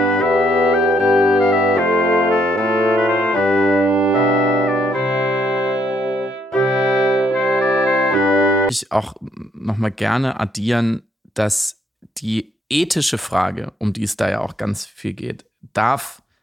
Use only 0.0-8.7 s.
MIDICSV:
0, 0, Header, 1, 6, 480
1, 0, Start_track
1, 0, Key_signature, 0, "major"
1, 0, Tempo, 522648
1, 200, Time_signature, 6, 3, 24, 8
1, 3080, Tempo, 530035
1, 7914, End_track
2, 0, Start_track
2, 0, Title_t, "Oboe"
2, 0, Program_c, 0, 68
2, 0, Note_on_c, 0, 71, 81
2, 199, Note_on_c, 0, 76, 84
2, 213, Note_off_c, 0, 71, 0
2, 678, Note_on_c, 0, 79, 87
2, 692, Note_off_c, 0, 76, 0
2, 911, Note_off_c, 0, 79, 0
2, 917, Note_on_c, 0, 79, 86
2, 1271, Note_off_c, 0, 79, 0
2, 1287, Note_on_c, 0, 77, 78
2, 1390, Note_off_c, 0, 77, 0
2, 1396, Note_on_c, 0, 76, 83
2, 1637, Note_on_c, 0, 72, 80
2, 1651, Note_off_c, 0, 76, 0
2, 2108, Note_off_c, 0, 72, 0
2, 2114, Note_on_c, 0, 69, 80
2, 2352, Note_off_c, 0, 69, 0
2, 2362, Note_on_c, 0, 69, 80
2, 2714, Note_off_c, 0, 69, 0
2, 2729, Note_on_c, 0, 71, 73
2, 2830, Note_off_c, 0, 71, 0
2, 2835, Note_on_c, 0, 72, 79
2, 3076, Note_on_c, 0, 71, 86
2, 3090, Note_off_c, 0, 72, 0
2, 3545, Note_off_c, 0, 71, 0
2, 3798, Note_on_c, 0, 76, 83
2, 4282, Note_on_c, 0, 74, 67
2, 4296, Note_off_c, 0, 76, 0
2, 4517, Note_off_c, 0, 74, 0
2, 4522, Note_on_c, 0, 72, 61
2, 5233, Note_off_c, 0, 72, 0
2, 5965, Note_on_c, 0, 67, 78
2, 6650, Note_off_c, 0, 67, 0
2, 6696, Note_on_c, 0, 72, 77
2, 6926, Note_off_c, 0, 72, 0
2, 6934, Note_on_c, 0, 74, 84
2, 7159, Note_off_c, 0, 74, 0
2, 7164, Note_on_c, 0, 72, 81
2, 7412, Note_on_c, 0, 71, 83
2, 7426, Note_off_c, 0, 72, 0
2, 7885, Note_off_c, 0, 71, 0
2, 7914, End_track
3, 0, Start_track
3, 0, Title_t, "Viola"
3, 0, Program_c, 1, 41
3, 0, Note_on_c, 1, 62, 59
3, 188, Note_off_c, 1, 62, 0
3, 206, Note_on_c, 1, 67, 64
3, 886, Note_off_c, 1, 67, 0
3, 919, Note_on_c, 1, 67, 61
3, 1632, Note_on_c, 1, 65, 62
3, 1646, Note_off_c, 1, 67, 0
3, 2351, Note_off_c, 1, 65, 0
3, 2357, Note_on_c, 1, 65, 65
3, 3084, Note_on_c, 1, 62, 61
3, 3098, Note_off_c, 1, 65, 0
3, 4522, Note_off_c, 1, 62, 0
3, 4539, Note_on_c, 1, 64, 55
3, 5773, Note_off_c, 1, 64, 0
3, 5977, Note_on_c, 1, 64, 59
3, 6656, Note_off_c, 1, 64, 0
3, 6703, Note_on_c, 1, 64, 64
3, 7419, Note_on_c, 1, 62, 63
3, 7433, Note_off_c, 1, 64, 0
3, 7914, Note_off_c, 1, 62, 0
3, 7914, End_track
4, 0, Start_track
4, 0, Title_t, "Lute"
4, 0, Program_c, 2, 24
4, 0, Note_on_c, 2, 43, 49
4, 0, Note_on_c, 2, 62, 46
4, 0, Note_on_c, 2, 67, 46
4, 163, Note_off_c, 2, 67, 0
4, 168, Note_off_c, 2, 43, 0
4, 169, Note_off_c, 2, 62, 0
4, 174, Note_on_c, 2, 67, 45
4, 184, Note_on_c, 2, 71, 46
4, 201, Note_on_c, 2, 40, 51
4, 883, Note_off_c, 2, 40, 0
4, 916, Note_on_c, 2, 43, 54
4, 1590, Note_off_c, 2, 67, 0
4, 1595, Note_off_c, 2, 71, 0
4, 1599, Note_on_c, 2, 60, 48
4, 1601, Note_off_c, 2, 43, 0
4, 1611, Note_on_c, 2, 65, 47
4, 1623, Note_on_c, 2, 69, 49
4, 1636, Note_on_c, 2, 41, 51
4, 2321, Note_off_c, 2, 41, 0
4, 2364, Note_on_c, 2, 45, 56
4, 3025, Note_off_c, 2, 60, 0
4, 3031, Note_off_c, 2, 65, 0
4, 3037, Note_off_c, 2, 69, 0
4, 3048, Note_off_c, 2, 45, 0
4, 3062, Note_on_c, 2, 62, 47
4, 3074, Note_on_c, 2, 67, 48
4, 3090, Note_on_c, 2, 43, 51
4, 3767, Note_off_c, 2, 43, 0
4, 3803, Note_on_c, 2, 47, 47
4, 4475, Note_off_c, 2, 62, 0
4, 4481, Note_off_c, 2, 67, 0
4, 4487, Note_off_c, 2, 47, 0
4, 4502, Note_on_c, 2, 64, 38
4, 4514, Note_on_c, 2, 67, 39
4, 4524, Note_on_c, 2, 48, 45
4, 5696, Note_off_c, 2, 48, 0
4, 5926, Note_off_c, 2, 64, 0
4, 5932, Note_off_c, 2, 67, 0
4, 5949, Note_on_c, 2, 64, 47
4, 5960, Note_on_c, 2, 67, 49
4, 5973, Note_on_c, 2, 48, 53
4, 7356, Note_off_c, 2, 64, 0
4, 7362, Note_off_c, 2, 67, 0
4, 7368, Note_off_c, 2, 48, 0
4, 7382, Note_on_c, 2, 62, 45
4, 7394, Note_on_c, 2, 67, 45
4, 7402, Note_on_c, 2, 43, 53
4, 7914, Note_off_c, 2, 43, 0
4, 7914, Note_off_c, 2, 62, 0
4, 7914, Note_off_c, 2, 67, 0
4, 7914, End_track
5, 0, Start_track
5, 0, Title_t, "Trombone"
5, 0, Program_c, 3, 57
5, 0, Note_on_c, 3, 59, 60
5, 182, Note_off_c, 3, 59, 0
5, 198, Note_on_c, 3, 59, 64
5, 882, Note_off_c, 3, 59, 0
5, 918, Note_on_c, 3, 59, 64
5, 1635, Note_on_c, 3, 57, 62
5, 1649, Note_off_c, 3, 59, 0
5, 2204, Note_off_c, 3, 57, 0
5, 2360, Note_on_c, 3, 57, 65
5, 3088, Note_on_c, 3, 55, 64
5, 3101, Note_off_c, 3, 57, 0
5, 4524, Note_off_c, 3, 55, 0
5, 4536, Note_on_c, 3, 55, 53
5, 5714, Note_off_c, 3, 55, 0
5, 5976, Note_on_c, 3, 55, 63
5, 6655, Note_off_c, 3, 55, 0
5, 6700, Note_on_c, 3, 55, 63
5, 7395, Note_off_c, 3, 55, 0
5, 7402, Note_on_c, 3, 55, 62
5, 7914, Note_off_c, 3, 55, 0
5, 7914, End_track
6, 0, Start_track
6, 0, Title_t, "Bassoon"
6, 0, Program_c, 4, 70
6, 0, Note_on_c, 4, 43, 61
6, 174, Note_off_c, 4, 43, 0
6, 201, Note_on_c, 4, 40, 62
6, 914, Note_on_c, 4, 43, 57
6, 928, Note_off_c, 4, 40, 0
6, 1640, Note_on_c, 4, 41, 62
6, 1654, Note_off_c, 4, 43, 0
6, 2355, Note_on_c, 4, 45, 59
6, 2369, Note_off_c, 4, 41, 0
6, 2933, Note_off_c, 4, 45, 0
6, 3089, Note_on_c, 4, 43, 64
6, 3797, Note_on_c, 4, 47, 54
6, 3811, Note_off_c, 4, 43, 0
6, 4513, Note_off_c, 4, 47, 0
6, 4519, Note_on_c, 4, 48, 53
6, 5706, Note_off_c, 4, 48, 0
6, 5967, Note_on_c, 4, 48, 62
6, 7365, Note_off_c, 4, 48, 0
6, 7402, Note_on_c, 4, 43, 65
6, 7914, Note_off_c, 4, 43, 0
6, 7914, End_track
0, 0, End_of_file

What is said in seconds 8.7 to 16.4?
ich auch nochmal gerne addieren, dass die ethische Frage, um die es da ja auch ganz viel geht, darf